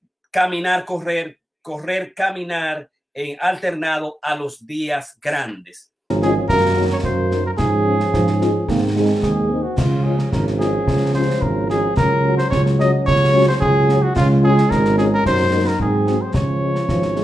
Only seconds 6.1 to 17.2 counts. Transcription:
6.10 6.39 G#1 medium
6.10 6.44 F3 medium
6.10 6.44 C#4 medium
6.20 6.30 G#3 medium
6.20 6.30 C#4 medium
6.20 6.30 F4 medium
6.20 6.34 G#4 medium
6.20 snare medium
6.48 6.94 F#2 medium
6.48 7.42 D#3 medium
6.48 7.42 A#3 medium
6.48 6.87 A#4 loud
6.48 concert bass drum medium
6.48 snare medium
6.75 6.85 F#3 medium
6.75 6.86 A#3 medium
6.75 6.86 D#4 medium
6.92 6.98 C#5 medium
7.03 7.49 F#2 medium
7.03 7.42 C5 medium
7.03 concert bass drum medium
7.31 7.41 F#3 medium
7.31 7.41 A#3 medium
7.31 7.41 D#4 medium
7.31 snare medium
7.46 7.52 A#4 medium
7.57 8.04 G#2 medium
7.57 8.64 F3 medium
7.57 8.68 C#4 medium
7.57 8.90 G#4 medium
7.57 concert bass drum medium
7.57 snare medium
7.85 7.95 F3 soft
7.85 7.95 C#4 soft
7.85 7.95 F4 soft
8.00 snare soft
8.12 8.58 G#2 medium
8.12 8.25 F3 medium
8.12 concert bass drum medium
8.12 snare medium
8.27 snare soft
8.39 8.50 F3 soft
8.39 8.52 G#3 medium
8.39 8.49 C#4 medium
8.39 8.49 F4 soft
8.39 snare medium
8.67 9.13 G#2 medium
8.67 9.49 D#3 medium
8.67 8.80 A#3 medium
8.67 9.46 C4 soft
8.67 concert bass drum medium
8.67 snare medium
8.95 9.05 G#3 soft
8.95 9.51 G#3 medium
8.95 9.05 C4 soft
8.95 9.05 D#4 soft
9.21 9.63 D#2 medium
9.21 9.64 G#4 medium
9.21 concert bass drum medium
9.21 snare medium
9.50 9.60 G#3 soft
9.50 9.77 C4 medium
9.50 9.60 C4 soft
9.50 9.60 D#4 soft
9.63 9.79 F#4 medium
9.77 10.23 C#2 medium
9.77 11.92 F3 medium
9.77 11.92 C#4 medium
9.77 10.05 F4 medium
9.77 concert bass drum medium
9.77 snare medium
9.77 crash soft
10.04 10.14 G#3 soft
10.04 10.14 C#4 soft
10.04 10.14 F4 soft
10.04 10.31 G#4 medium
10.19 snare soft
10.32 10.77 G#1 medium
10.32 10.45 A#4 medium
10.32 concert bass drum medium
10.32 snare medium
10.47 snare soft
10.59 10.69 G#3 medium
10.59 10.69 C#4 medium
10.59 10.69 F4 soft
10.59 11.10 G#4 medium
10.59 snare medium
10.86 11.32 C#2 medium
10.86 concert bass drum medium
10.86 snare medium
11.14 11.24 G#3 medium
11.14 11.24 C#4 medium
11.14 11.25 F4 medium
11.14 11.43 C5 medium
11.42 11.87 G#1 medium
11.42 11.69 A#4 medium
11.42 concert bass drum medium
11.69 11.79 G#3 medium
11.69 11.79 C#4 medium
11.69 11.79 F4 medium
11.69 11.95 G#4 medium
11.69 snare medium
11.95 12.42 C#2 medium
11.95 14.15 F#3 medium
11.95 14.11 C#4 medium
11.95 12.35 A#4 medium
11.95 concert bass drum medium
11.95 snare medium
12.24 12.34 F#3 medium
12.24 12.34 C#4 medium
12.24 12.34 F#4 medium
12.37 12.50 C5 medium
12.37 snare medium
12.50 12.96 C#2 medium
12.50 12.63 C#5 medium
12.50 concert bass drum medium
12.50 snare medium
12.66 snare medium
12.78 12.88 F#3 medium
12.78 12.88 C#4 medium
12.78 12.88 F#4 medium
12.78 12.92 D#5 medium
12.78 snare medium
13.05 13.51 C#2 medium
13.05 13.44 C#5 loud
13.05 concert bass drum medium
13.05 snare medium
13.32 13.42 F#3 medium
13.32 13.43 C#4 medium
13.32 13.42 F#4 medium
13.48 13.54 C5 loud
13.60 14.06 C#2 medium
13.60 14.04 G#4 loud
13.60 concert bass drum medium
13.88 13.98 F#3 medium
13.88 13.98 C#4 medium
13.88 13.97 F#4 medium
13.88 snare medium
14.02 14.15 F#4 medium
14.15 14.61 C#2 medium
14.15 15.21 G#3 medium
14.15 15.21 C#4 medium
14.15 14.28 F4 loud
14.15 concert bass drum medium
14.15 snare medium
14.15 crash soft
14.42 14.52 G#3 medium
14.42 14.52 C#4 medium
14.42 14.52 F4 medium
14.42 14.72 G#4 medium
14.58 snare medium
14.69 15.15 G#1 medium
14.69 14.98 A#4 medium
14.69 concert bass drum medium
14.69 snare medium
14.85 snare medium
14.97 15.07 G#3 medium
14.97 15.07 C#4 medium
14.97 15.07 F4 medium
14.97 15.04 G#4 medium
14.97 snare medium
15.14 15.25 A#4 medium
15.24 15.70 F#2 medium
15.24 16.34 F#3 medium
15.24 15.80 D#4 medium
15.24 15.69 C5 loud
15.24 concert bass drum medium
15.24 snare medium
15.51 15.61 A#3 medium
15.51 15.62 D#4 medium
15.51 15.62 F#4 medium
15.67 15.80 A#4 medium
15.79 16.19 G#2 medium
15.79 16.34 C4 medium
15.79 16.23 G#4 medium
15.79 concert bass drum medium
16.07 16.17 G#3 soft
16.07 16.16 C4 soft
16.07 16.16 F#4 soft
16.07 snare medium
16.21 16.34 C5 medium
16.33 16.79 C#2 soft
16.33 17.24 F3 medium
16.33 17.24 C#4 medium
16.33 17.24 C#5 medium
16.33 concert bass drum medium
16.33 snare medium
16.61 16.71 G#3 soft
16.61 16.71 C#4 soft
16.61 16.70 F4 soft
16.75 snare soft
16.88 17.24 G#1 soft
16.88 17.01 F3 soft
16.88 concert bass drum medium
16.88 snare medium
17.02 snare soft
17.15 17.24 G#3 soft
17.15 17.24 C#4 soft
17.15 17.24 F4 soft
17.15 snare soft

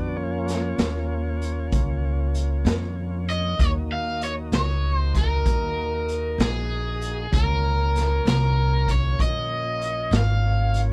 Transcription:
0.00 0.77 F2 medium
0.00 0.17 B3 medium
0.00 0.17 D4 medium
0.00 0.17 F#4 medium
0.00 0.17 D5 medium
0.16 3.55 A#3 medium
0.16 3.55 C#4 medium
0.16 3.55 F4 medium
0.16 3.55 C#5 medium
0.48 snare soft
0.48 closed hi-hat medium
0.78 1.69 D#2 medium
0.78 snare medium
0.78 closed hi-hat medium
1.42 closed hi-hat medium
1.72 2.63 C#2 medium
1.72 kick medium
1.72 closed hi-hat medium
2.34 closed hi-hat medium
2.65 3.56 F2 medium
2.65 snare medium
2.65 closed hi-hat medium
3.28 3.61 D#5 medium
3.28 closed hi-hat medium
3.57 4.50 D#2 medium
3.57 7.27 A#3 medium
3.57 7.27 D#4 medium
3.57 7.27 F#4 medium
3.57 7.27 D#5 medium
3.57 kick medium
3.57 closed hi-hat medium
3.61 3.70 C#5 medium
3.92 4.23 F5 medium
4.21 4.32 C#5 medium
4.21 closed hi-hat medium
4.52 5.43 C#2 medium
4.52 4.96 C#5 medium
4.52 snare medium
4.52 closed hi-hat medium
4.96 5.12 C5 medium
5.15 6.41 A#4 medium
5.15 kick medium
5.15 snare soft
5.15 closed hi-hat medium
5.46 6.36 D#2 medium
5.46 kick loud
5.46 closed hi-hat medium
6.08 closed hi-hat medium
6.38 7.29 A#1 medium
6.38 7.34 G#4 medium
6.38 snare loud
6.38 closed hi-hat medium
7.01 closed hi-hat medium
7.31 8.23 C#2 medium
7.31 10.92 A#3 medium
7.31 10.92 C#4 medium
7.31 10.92 F4 medium
7.31 8.27 A#4 medium
7.31 10.92 C#5 medium
7.31 kick loud
7.31 closed hi-hat medium
7.95 snare soft
7.95 closed hi-hat medium
8.25 9.16 C2 medium
8.25 8.91 A#4 medium
8.25 snare medium
8.25 closed hi-hat medium
8.88 9.21 C#5 medium
8.88 kick medium
8.88 closed hi-hat medium
9.19 10.09 A#1 medium
9.19 10.16 D#5 medium
9.19 kick medium
9.19 closed hi-hat medium
9.81 closed hi-hat medium
10.11 10.92 G#1 medium
10.11 snare medium
10.11 closed hi-hat medium
10.16 10.80 F5 medium
10.74 closed hi-hat medium

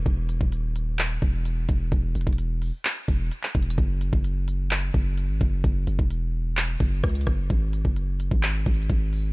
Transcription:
0.06 0.39 E1 loud
0.06 kick loud
0.06 closed hi-hat medium
0.29 closed hi-hat medium
0.41 1.19 D#1 loud
0.41 kick medium
0.52 closed hi-hat medium
0.76 closed hi-hat medium
0.99 clap loud
0.99 closed hi-hat medium
1.22 1.67 E1 loud
1.22 kick loud
1.45 closed hi-hat medium
1.69 1.91 E1 loud
1.69 kick loud
1.69 closed hi-hat medium
1.92 2.14 E1 loud
1.92 kick loud
1.92 closed hi-hat medium
2.15 2.26 E1 loud
2.15 closed hi-hat medium
2.21 closed hi-hat medium
2.27 2.71 E1 loud
2.27 kick medium
2.27 closed hi-hat medium
2.33 closed hi-hat medium
2.38 closed hi-hat medium
2.62 open hi-hat medium
2.85 clap loud
2.85 closed hi-hat medium
3.08 3.31 E1 loud
3.08 kick loud
3.08 closed hi-hat medium
3.32 closed hi-hat medium
3.43 clap medium
3.55 3.77 E1 loud
3.55 kick medium
3.55 closed hi-hat soft
3.63 closed hi-hat medium
3.70 closed hi-hat medium
3.78 4.12 F#1 loud
3.78 kick loud
3.78 closed hi-hat medium
4.01 closed hi-hat medium
4.13 4.91 F#1 loud
4.13 kick medium
4.24 closed hi-hat medium
4.48 closed hi-hat medium
4.71 clap loud
4.71 closed hi-hat medium
4.94 5.31 F#1 loud
4.94 kick loud
5.18 closed hi-hat medium
5.29 5.40 G#1 loud
5.41 5.63 F#1 loud
5.41 kick loud
5.41 closed hi-hat medium
5.64 5.86 F#1 loud
5.64 kick loud
5.64 closed hi-hat medium
5.87 5.98 F#1 loud
5.87 closed hi-hat medium
5.99 6.77 E1 loud
5.99 kick medium
6.11 closed hi-hat medium
6.57 clap loud
6.57 closed hi-hat medium
6.80 7.03 F#1 loud
6.80 kick loud
6.80 closed hi-hat medium
7.04 7.26 C#2 loud
7.04 kick loud
7.04 cross-stick loud
7.04 closed hi-hat medium
7.09 closed hi-hat medium
7.15 closed hi-hat medium
7.21 closed hi-hat medium
7.27 7.49 F#1 loud
7.27 kick medium
7.27 cross-stick medium
7.27 closed hi-hat medium
7.50 7.84 G#1 loud
7.50 kick loud
7.50 closed hi-hat medium
7.73 closed hi-hat medium
7.85 8.30 F#1 loud
7.85 kick medium
7.96 closed hi-hat medium
8.20 closed hi-hat medium
8.31 8.65 G#1 loud
8.31 kick medium
8.43 clap loud
8.43 closed hi-hat medium
8.66 8.89 G#1 loud
8.66 kick loud
8.66 closed hi-hat medium
8.74 closed hi-hat medium
8.82 closed hi-hat soft
8.90 9.32 G#1 loud
8.90 kick loud
8.90 closed hi-hat medium
9.13 open hi-hat medium

